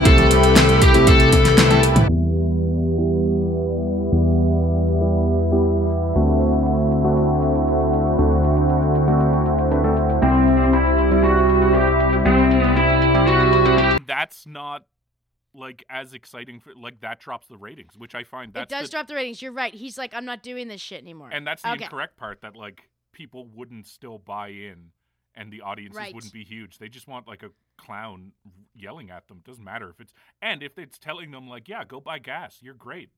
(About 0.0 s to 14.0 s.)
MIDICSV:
0, 0, Header, 1, 6, 480
1, 0, Start_track
1, 0, Tempo, 508475
1, 51, Time_signature, 4, 2, 24, 8
1, 13195, End_track
2, 0, Start_track
2, 0, Title_t, "Lead electric guitar"
2, 0, Program_c, 0, 29
2, 50, Note_on_c, 0, 69, 105
2, 773, Note_on_c, 0, 67, 89
2, 792, Note_off_c, 0, 69, 0
2, 1015, Note_on_c, 0, 69, 87
2, 1019, Note_off_c, 0, 67, 0
2, 1695, Note_off_c, 0, 69, 0
2, 9654, Note_on_c, 0, 60, 92
2, 10132, Note_on_c, 0, 64, 95
2, 10147, Note_off_c, 0, 60, 0
2, 10606, Note_off_c, 0, 64, 0
2, 10610, Note_on_c, 0, 66, 97
2, 11088, Note_off_c, 0, 66, 0
2, 11091, Note_on_c, 0, 67, 97
2, 11426, Note_off_c, 0, 67, 0
2, 11572, Note_on_c, 0, 60, 95
2, 11903, Note_off_c, 0, 60, 0
2, 11903, Note_on_c, 0, 59, 95
2, 12018, Note_off_c, 0, 59, 0
2, 12050, Note_on_c, 0, 64, 93
2, 12528, Note_off_c, 0, 64, 0
2, 12531, Note_on_c, 0, 66, 92
2, 12978, Note_off_c, 0, 66, 0
2, 13012, Note_on_c, 0, 67, 99
2, 13195, Note_off_c, 0, 67, 0
2, 13195, End_track
3, 0, Start_track
3, 0, Title_t, "Electric grand piano"
3, 0, Program_c, 1, 2
3, 50, Note_on_c, 1, 57, 74
3, 50, Note_on_c, 1, 60, 69
3, 50, Note_on_c, 1, 64, 67
3, 50, Note_on_c, 1, 67, 81
3, 862, Note_off_c, 1, 57, 0
3, 862, Note_off_c, 1, 60, 0
3, 862, Note_off_c, 1, 64, 0
3, 862, Note_off_c, 1, 67, 0
3, 890, Note_on_c, 1, 60, 87
3, 891, Note_on_c, 1, 57, 91
3, 891, Note_on_c, 1, 64, 89
3, 891, Note_on_c, 1, 67, 102
3, 1222, Note_off_c, 1, 57, 0
3, 1222, Note_off_c, 1, 60, 0
3, 1222, Note_off_c, 1, 64, 0
3, 1222, Note_off_c, 1, 67, 0
3, 1491, Note_on_c, 1, 57, 77
3, 1491, Note_on_c, 1, 60, 65
3, 1491, Note_on_c, 1, 64, 67
3, 1491, Note_on_c, 1, 71, 83
3, 1582, Note_off_c, 1, 57, 0
3, 1582, Note_off_c, 1, 60, 0
3, 1582, Note_off_c, 1, 64, 0
3, 1582, Note_off_c, 1, 71, 0
3, 1610, Note_on_c, 1, 57, 98
3, 1610, Note_on_c, 1, 60, 89
3, 1610, Note_on_c, 1, 64, 89
3, 1610, Note_on_c, 1, 69, 109
3, 1686, Note_off_c, 1, 57, 0
3, 1686, Note_off_c, 1, 60, 0
3, 1686, Note_off_c, 1, 64, 0
3, 1686, Note_off_c, 1, 69, 0
3, 1971, Note_on_c, 1, 55, 78
3, 1971, Note_on_c, 1, 59, 73
3, 1971, Note_on_c, 1, 64, 72
3, 1971, Note_on_c, 1, 67, 91
3, 2782, Note_off_c, 1, 55, 0
3, 2782, Note_off_c, 1, 59, 0
3, 2782, Note_off_c, 1, 64, 0
3, 2782, Note_off_c, 1, 67, 0
3, 2811, Note_on_c, 1, 55, 86
3, 2811, Note_on_c, 1, 59, 81
3, 2811, Note_on_c, 1, 64, 80
3, 2811, Note_on_c, 1, 67, 94
3, 3862, Note_off_c, 1, 55, 0
3, 3862, Note_off_c, 1, 59, 0
3, 3862, Note_off_c, 1, 64, 0
3, 3862, Note_off_c, 1, 67, 0
3, 3891, Note_on_c, 1, 59, 61
3, 3892, Note_on_c, 1, 55, 64
3, 3892, Note_on_c, 1, 64, 62
3, 3892, Note_on_c, 1, 67, 74
3, 4702, Note_off_c, 1, 59, 0
3, 4703, Note_off_c, 1, 55, 0
3, 4703, Note_off_c, 1, 64, 0
3, 4703, Note_off_c, 1, 67, 0
3, 4732, Note_on_c, 1, 55, 86
3, 4732, Note_on_c, 1, 59, 76
3, 4732, Note_on_c, 1, 64, 77
3, 4732, Note_on_c, 1, 67, 93
3, 5062, Note_off_c, 1, 55, 0
3, 5063, Note_off_c, 1, 59, 0
3, 5063, Note_off_c, 1, 64, 0
3, 5063, Note_off_c, 1, 67, 0
3, 5211, Note_on_c, 1, 67, 93
3, 5212, Note_on_c, 1, 55, 84
3, 5212, Note_on_c, 1, 59, 78
3, 5212, Note_on_c, 1, 64, 78
3, 5782, Note_off_c, 1, 64, 0
3, 5782, Note_off_c, 1, 67, 0
3, 5783, Note_off_c, 1, 55, 0
3, 5783, Note_off_c, 1, 59, 0
3, 5811, Note_on_c, 1, 60, 76
3, 5811, Note_on_c, 1, 62, 72
3, 5812, Note_on_c, 1, 57, 83
3, 5812, Note_on_c, 1, 66, 92
3, 6622, Note_off_c, 1, 60, 0
3, 6622, Note_off_c, 1, 62, 0
3, 6623, Note_off_c, 1, 57, 0
3, 6623, Note_off_c, 1, 66, 0
3, 6650, Note_on_c, 1, 57, 91
3, 6650, Note_on_c, 1, 60, 81
3, 6651, Note_on_c, 1, 62, 86
3, 6651, Note_on_c, 1, 66, 98
3, 7702, Note_off_c, 1, 57, 0
3, 7702, Note_off_c, 1, 60, 0
3, 7702, Note_off_c, 1, 62, 0
3, 7702, Note_off_c, 1, 66, 0
3, 7729, Note_on_c, 1, 57, 65
3, 7730, Note_on_c, 1, 60, 64
3, 7730, Note_on_c, 1, 62, 60
3, 7730, Note_on_c, 1, 66, 74
3, 8541, Note_off_c, 1, 57, 0
3, 8541, Note_off_c, 1, 60, 0
3, 8541, Note_off_c, 1, 62, 0
3, 8542, Note_off_c, 1, 66, 0
3, 8569, Note_on_c, 1, 57, 81
3, 8569, Note_on_c, 1, 60, 76
3, 8569, Note_on_c, 1, 62, 77
3, 8569, Note_on_c, 1, 66, 93
3, 8901, Note_off_c, 1, 57, 0
3, 8901, Note_off_c, 1, 60, 0
3, 8901, Note_off_c, 1, 62, 0
3, 8901, Note_off_c, 1, 66, 0
3, 9170, Note_on_c, 1, 57, 67
3, 9170, Note_on_c, 1, 60, 62
3, 9170, Note_on_c, 1, 62, 64
3, 9170, Note_on_c, 1, 71, 75
3, 9262, Note_off_c, 1, 57, 0
3, 9262, Note_off_c, 1, 60, 0
3, 9262, Note_off_c, 1, 62, 0
3, 9262, Note_off_c, 1, 71, 0
3, 9290, Note_on_c, 1, 57, 90
3, 9290, Note_on_c, 1, 60, 82
3, 9290, Note_on_c, 1, 62, 80
3, 9290, Note_on_c, 1, 69, 96
3, 9366, Note_off_c, 1, 57, 0
3, 9366, Note_off_c, 1, 60, 0
3, 9366, Note_off_c, 1, 62, 0
3, 9366, Note_off_c, 1, 69, 0
3, 9649, Note_on_c, 1, 55, 82
3, 9649, Note_on_c, 1, 60, 76
3, 9649, Note_on_c, 1, 64, 75
3, 9649, Note_on_c, 1, 67, 88
3, 10461, Note_off_c, 1, 55, 0
3, 10461, Note_off_c, 1, 60, 0
3, 10461, Note_off_c, 1, 64, 0
3, 10461, Note_off_c, 1, 67, 0
3, 10490, Note_on_c, 1, 55, 90
3, 10490, Note_on_c, 1, 60, 80
3, 10490, Note_on_c, 1, 64, 82
3, 11542, Note_off_c, 1, 55, 0
3, 11542, Note_off_c, 1, 60, 0
3, 11542, Note_off_c, 1, 64, 0
3, 11570, Note_on_c, 1, 60, 60
3, 11570, Note_on_c, 1, 67, 74
3, 11571, Note_on_c, 1, 55, 70
3, 11571, Note_on_c, 1, 64, 61
3, 12382, Note_off_c, 1, 55, 0
3, 12382, Note_off_c, 1, 60, 0
3, 12382, Note_off_c, 1, 64, 0
3, 12382, Note_off_c, 1, 67, 0
3, 12409, Note_on_c, 1, 64, 80
3, 12410, Note_on_c, 1, 55, 84
3, 12410, Note_on_c, 1, 60, 78
3, 12410, Note_on_c, 1, 67, 96
3, 12741, Note_off_c, 1, 60, 0
3, 12741, Note_off_c, 1, 64, 0
3, 12742, Note_off_c, 1, 55, 0
3, 12742, Note_off_c, 1, 67, 0
3, 12889, Note_on_c, 1, 55, 88
3, 12890, Note_on_c, 1, 60, 78
3, 12890, Note_on_c, 1, 64, 79
3, 12890, Note_on_c, 1, 67, 96
3, 13195, Note_off_c, 1, 55, 0
3, 13195, Note_off_c, 1, 60, 0
3, 13195, Note_off_c, 1, 64, 0
3, 13195, Note_off_c, 1, 67, 0
3, 13195, End_track
4, 0, Start_track
4, 0, Title_t, "Analog synth pad"
4, 0, Program_c, 2, 89
4, 0, Note_on_c, 2, 48, 84
4, 0, Note_on_c, 2, 57, 74
4, 0, Note_on_c, 2, 64, 74
4, 0, Note_on_c, 2, 67, 89
4, 0, Note_on_c, 2, 71, 73
4, 1934, Note_off_c, 2, 48, 0
4, 1934, Note_off_c, 2, 57, 0
4, 1934, Note_off_c, 2, 64, 0
4, 1934, Note_off_c, 2, 71, 0
4, 1935, Note_off_c, 2, 67, 0
4, 1973, Note_on_c, 2, 59, 68
4, 1974, Note_on_c, 2, 55, 76
4, 1974, Note_on_c, 2, 64, 83
4, 5774, Note_off_c, 2, 59, 0
4, 5775, Note_off_c, 2, 55, 0
4, 5813, Note_on_c, 2, 60, 70
4, 5814, Note_on_c, 2, 50, 75
4, 5814, Note_on_c, 2, 57, 67
4, 5814, Note_on_c, 2, 66, 84
4, 9615, Note_off_c, 2, 50, 0
4, 9615, Note_off_c, 2, 57, 0
4, 9615, Note_off_c, 2, 64, 0
4, 9615, Note_off_c, 2, 66, 0
4, 9651, Note_on_c, 2, 64, 85
4, 9652, Note_on_c, 2, 55, 76
4, 13195, Note_off_c, 2, 55, 0
4, 13195, Note_off_c, 2, 60, 0
4, 13195, Note_off_c, 2, 64, 0
4, 13195, End_track
5, 0, Start_track
5, 0, Title_t, "Analog synth bass"
5, 0, Program_c, 3, 38
5, 51, Note_on_c, 3, 36, 92
5, 1947, Note_off_c, 3, 36, 0
5, 1971, Note_on_c, 3, 40, 86
5, 3867, Note_off_c, 3, 40, 0
5, 3892, Note_on_c, 3, 40, 87
5, 5787, Note_off_c, 3, 40, 0
5, 5811, Note_on_c, 3, 38, 87
5, 7707, Note_off_c, 3, 38, 0
5, 7731, Note_on_c, 3, 38, 88
5, 9627, Note_off_c, 3, 38, 0
5, 9651, Note_on_c, 3, 36, 83
5, 11547, Note_off_c, 3, 36, 0
5, 11571, Note_on_c, 3, 36, 86
5, 13195, Note_off_c, 3, 36, 0
5, 13195, End_track
6, 0, Start_track
6, 0, Title_t, "Drums"
6, 50, Note_on_c, 9, 36, 120
6, 50, Note_on_c, 9, 42, 79
6, 145, Note_off_c, 9, 36, 0
6, 145, Note_off_c, 9, 42, 0
6, 171, Note_on_c, 9, 42, 37
6, 171, Note_on_c, 9, 47, 65
6, 265, Note_off_c, 9, 42, 0
6, 265, Note_off_c, 9, 47, 0
6, 291, Note_on_c, 9, 42, 85
6, 385, Note_off_c, 9, 42, 0
6, 410, Note_on_c, 9, 42, 52
6, 505, Note_off_c, 9, 42, 0
6, 531, Note_on_c, 9, 38, 121
6, 531, Note_on_c, 9, 42, 81
6, 625, Note_off_c, 9, 38, 0
6, 625, Note_off_c, 9, 42, 0
6, 651, Note_on_c, 9, 42, 40
6, 745, Note_off_c, 9, 42, 0
6, 770, Note_on_c, 9, 42, 84
6, 771, Note_on_c, 9, 36, 104
6, 865, Note_off_c, 9, 36, 0
6, 865, Note_off_c, 9, 42, 0
6, 890, Note_on_c, 9, 42, 53
6, 985, Note_off_c, 9, 42, 0
6, 1010, Note_on_c, 9, 42, 83
6, 1011, Note_on_c, 9, 36, 118
6, 1105, Note_off_c, 9, 36, 0
6, 1105, Note_off_c, 9, 42, 0
6, 1131, Note_on_c, 9, 42, 38
6, 1225, Note_off_c, 9, 42, 0
6, 1251, Note_on_c, 9, 36, 61
6, 1251, Note_on_c, 9, 42, 80
6, 1251, Note_on_c, 9, 48, 61
6, 1345, Note_off_c, 9, 36, 0
6, 1345, Note_off_c, 9, 42, 0
6, 1345, Note_off_c, 9, 48, 0
6, 1370, Note_on_c, 9, 38, 37
6, 1370, Note_on_c, 9, 42, 57
6, 1465, Note_off_c, 9, 38, 0
6, 1465, Note_off_c, 9, 42, 0
6, 1490, Note_on_c, 9, 38, 116
6, 1490, Note_on_c, 9, 42, 81
6, 1490, Note_on_c, 9, 47, 77
6, 1585, Note_off_c, 9, 38, 0
6, 1585, Note_off_c, 9, 42, 0
6, 1585, Note_off_c, 9, 47, 0
6, 1610, Note_on_c, 9, 42, 37
6, 1610, Note_on_c, 9, 47, 75
6, 1705, Note_off_c, 9, 42, 0
6, 1705, Note_off_c, 9, 47, 0
6, 1730, Note_on_c, 9, 42, 83
6, 1824, Note_off_c, 9, 42, 0
6, 1850, Note_on_c, 9, 42, 53
6, 1850, Note_on_c, 9, 45, 84
6, 1850, Note_on_c, 9, 47, 98
6, 1944, Note_off_c, 9, 42, 0
6, 1944, Note_off_c, 9, 45, 0
6, 1944, Note_off_c, 9, 47, 0
6, 1969, Note_on_c, 9, 42, 75
6, 2063, Note_off_c, 9, 42, 0
6, 2211, Note_on_c, 9, 42, 78
6, 2305, Note_off_c, 9, 42, 0
6, 2330, Note_on_c, 9, 42, 50
6, 2425, Note_off_c, 9, 42, 0
6, 2451, Note_on_c, 9, 42, 75
6, 2545, Note_off_c, 9, 42, 0
6, 2571, Note_on_c, 9, 42, 37
6, 2665, Note_off_c, 9, 42, 0
6, 2691, Note_on_c, 9, 42, 74
6, 2785, Note_off_c, 9, 42, 0
6, 2811, Note_on_c, 9, 42, 50
6, 2906, Note_off_c, 9, 42, 0
6, 2931, Note_on_c, 9, 42, 76
6, 3026, Note_off_c, 9, 42, 0
6, 3171, Note_on_c, 9, 42, 73
6, 3266, Note_off_c, 9, 42, 0
6, 3291, Note_on_c, 9, 42, 52
6, 3386, Note_off_c, 9, 42, 0
6, 3412, Note_on_c, 9, 42, 77
6, 3506, Note_off_c, 9, 42, 0
6, 3532, Note_on_c, 9, 42, 35
6, 3626, Note_off_c, 9, 42, 0
6, 3652, Note_on_c, 9, 42, 75
6, 3747, Note_off_c, 9, 42, 0
6, 3772, Note_on_c, 9, 42, 48
6, 3866, Note_off_c, 9, 42, 0
6, 3892, Note_on_c, 9, 42, 75
6, 3986, Note_off_c, 9, 42, 0
6, 4013, Note_on_c, 9, 42, 35
6, 4107, Note_off_c, 9, 42, 0
6, 4132, Note_on_c, 9, 42, 78
6, 4226, Note_off_c, 9, 42, 0
6, 4252, Note_on_c, 9, 42, 49
6, 4346, Note_off_c, 9, 42, 0
6, 4373, Note_on_c, 9, 42, 76
6, 4467, Note_off_c, 9, 42, 0
6, 4493, Note_on_c, 9, 42, 35
6, 4587, Note_off_c, 9, 42, 0
6, 4612, Note_on_c, 9, 42, 80
6, 4706, Note_off_c, 9, 42, 0
6, 4732, Note_on_c, 9, 42, 49
6, 4826, Note_off_c, 9, 42, 0
6, 4852, Note_on_c, 9, 42, 76
6, 4946, Note_off_c, 9, 42, 0
6, 4971, Note_on_c, 9, 42, 35
6, 5065, Note_off_c, 9, 42, 0
6, 5091, Note_on_c, 9, 42, 75
6, 5185, Note_off_c, 9, 42, 0
6, 5211, Note_on_c, 9, 42, 51
6, 5306, Note_off_c, 9, 42, 0
6, 5331, Note_on_c, 9, 42, 76
6, 5426, Note_off_c, 9, 42, 0
6, 5451, Note_on_c, 9, 42, 35
6, 5546, Note_off_c, 9, 42, 0
6, 5570, Note_on_c, 9, 42, 73
6, 5664, Note_off_c, 9, 42, 0
6, 5689, Note_on_c, 9, 42, 49
6, 5784, Note_off_c, 9, 42, 0
6, 5810, Note_on_c, 9, 42, 73
6, 5905, Note_off_c, 9, 42, 0
6, 5930, Note_on_c, 9, 42, 35
6, 6024, Note_off_c, 9, 42, 0
6, 6050, Note_on_c, 9, 42, 74
6, 6144, Note_off_c, 9, 42, 0
6, 6170, Note_on_c, 9, 42, 50
6, 6264, Note_off_c, 9, 42, 0
6, 6289, Note_on_c, 9, 42, 77
6, 6384, Note_off_c, 9, 42, 0
6, 6409, Note_on_c, 9, 42, 36
6, 6504, Note_off_c, 9, 42, 0
6, 6529, Note_on_c, 9, 42, 78
6, 6623, Note_off_c, 9, 42, 0
6, 6649, Note_on_c, 9, 42, 50
6, 6744, Note_off_c, 9, 42, 0
6, 6769, Note_on_c, 9, 42, 76
6, 6864, Note_off_c, 9, 42, 0
6, 7009, Note_on_c, 9, 42, 73
6, 7104, Note_off_c, 9, 42, 0
6, 7130, Note_on_c, 9, 42, 51
6, 7224, Note_off_c, 9, 42, 0
6, 7250, Note_on_c, 9, 42, 71
6, 7344, Note_off_c, 9, 42, 0
6, 7370, Note_on_c, 9, 42, 35
6, 7464, Note_off_c, 9, 42, 0
6, 7490, Note_on_c, 9, 42, 76
6, 7584, Note_off_c, 9, 42, 0
6, 7611, Note_on_c, 9, 42, 48
6, 7705, Note_off_c, 9, 42, 0
6, 7730, Note_on_c, 9, 42, 70
6, 7824, Note_off_c, 9, 42, 0
6, 7850, Note_on_c, 9, 42, 33
6, 7944, Note_off_c, 9, 42, 0
6, 7969, Note_on_c, 9, 42, 72
6, 8064, Note_off_c, 9, 42, 0
6, 8089, Note_on_c, 9, 42, 46
6, 8184, Note_off_c, 9, 42, 0
6, 8209, Note_on_c, 9, 42, 73
6, 8304, Note_off_c, 9, 42, 0
6, 8330, Note_on_c, 9, 42, 35
6, 8424, Note_off_c, 9, 42, 0
6, 8450, Note_on_c, 9, 42, 75
6, 8544, Note_off_c, 9, 42, 0
6, 8570, Note_on_c, 9, 42, 48
6, 8664, Note_off_c, 9, 42, 0
6, 8690, Note_on_c, 9, 42, 71
6, 8784, Note_off_c, 9, 42, 0
6, 8810, Note_on_c, 9, 42, 33
6, 8905, Note_off_c, 9, 42, 0
6, 8930, Note_on_c, 9, 42, 68
6, 9024, Note_off_c, 9, 42, 0
6, 9050, Note_on_c, 9, 42, 49
6, 9144, Note_off_c, 9, 42, 0
6, 9170, Note_on_c, 9, 42, 73
6, 9265, Note_off_c, 9, 42, 0
6, 9290, Note_on_c, 9, 42, 33
6, 9385, Note_off_c, 9, 42, 0
6, 9410, Note_on_c, 9, 42, 72
6, 9505, Note_off_c, 9, 42, 0
6, 9530, Note_on_c, 9, 42, 47
6, 9625, Note_off_c, 9, 42, 0
6, 9650, Note_on_c, 9, 42, 67
6, 9744, Note_off_c, 9, 42, 0
6, 9770, Note_on_c, 9, 42, 32
6, 9865, Note_off_c, 9, 42, 0
6, 9890, Note_on_c, 9, 42, 72
6, 9985, Note_off_c, 9, 42, 0
6, 10011, Note_on_c, 9, 42, 46
6, 10105, Note_off_c, 9, 42, 0
6, 10130, Note_on_c, 9, 42, 70
6, 10225, Note_off_c, 9, 42, 0
6, 10251, Note_on_c, 9, 42, 33
6, 10345, Note_off_c, 9, 42, 0
6, 10370, Note_on_c, 9, 42, 72
6, 10465, Note_off_c, 9, 42, 0
6, 10491, Note_on_c, 9, 42, 47
6, 10585, Note_off_c, 9, 42, 0
6, 10611, Note_on_c, 9, 42, 74
6, 10705, Note_off_c, 9, 42, 0
6, 10851, Note_on_c, 9, 42, 69
6, 10945, Note_off_c, 9, 42, 0
6, 10971, Note_on_c, 9, 42, 47
6, 11065, Note_off_c, 9, 42, 0
6, 11090, Note_on_c, 9, 42, 71
6, 11185, Note_off_c, 9, 42, 0
6, 11210, Note_on_c, 9, 42, 32
6, 11305, Note_off_c, 9, 42, 0
6, 11330, Note_on_c, 9, 42, 70
6, 11425, Note_off_c, 9, 42, 0
6, 11451, Note_on_c, 9, 42, 47
6, 11545, Note_off_c, 9, 42, 0
6, 11571, Note_on_c, 9, 42, 65
6, 11665, Note_off_c, 9, 42, 0
6, 11691, Note_on_c, 9, 42, 33
6, 11786, Note_off_c, 9, 42, 0
6, 11812, Note_on_c, 9, 42, 73
6, 11906, Note_off_c, 9, 42, 0
6, 11932, Note_on_c, 9, 42, 48
6, 12026, Note_off_c, 9, 42, 0
6, 12051, Note_on_c, 9, 42, 72
6, 12146, Note_off_c, 9, 42, 0
6, 12171, Note_on_c, 9, 42, 34
6, 12266, Note_off_c, 9, 42, 0
6, 12291, Note_on_c, 9, 42, 73
6, 12385, Note_off_c, 9, 42, 0
6, 12411, Note_on_c, 9, 42, 47
6, 12505, Note_off_c, 9, 42, 0
6, 12531, Note_on_c, 9, 42, 70
6, 12626, Note_off_c, 9, 42, 0
6, 12651, Note_on_c, 9, 42, 32
6, 12745, Note_off_c, 9, 42, 0
6, 12771, Note_on_c, 9, 42, 68
6, 12865, Note_off_c, 9, 42, 0
6, 12891, Note_on_c, 9, 42, 48
6, 12985, Note_off_c, 9, 42, 0
6, 13010, Note_on_c, 9, 42, 72
6, 13105, Note_off_c, 9, 42, 0
6, 13131, Note_on_c, 9, 42, 34
6, 13195, Note_off_c, 9, 42, 0
6, 13195, End_track
0, 0, End_of_file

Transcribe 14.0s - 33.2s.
and that's not like as exciting for like that drops the ratings, which I find it does the, drop the ratings. You're right. He's like, I'm not doing this shit anymore. and that's the okay. incorrect part that like people wouldn't still buy in, and the audiences Right. wouldn't be huge. They just want like a clown yelling at them. Doesn't matter if it's and if it's telling them like, yeah, go buy gas. You're great.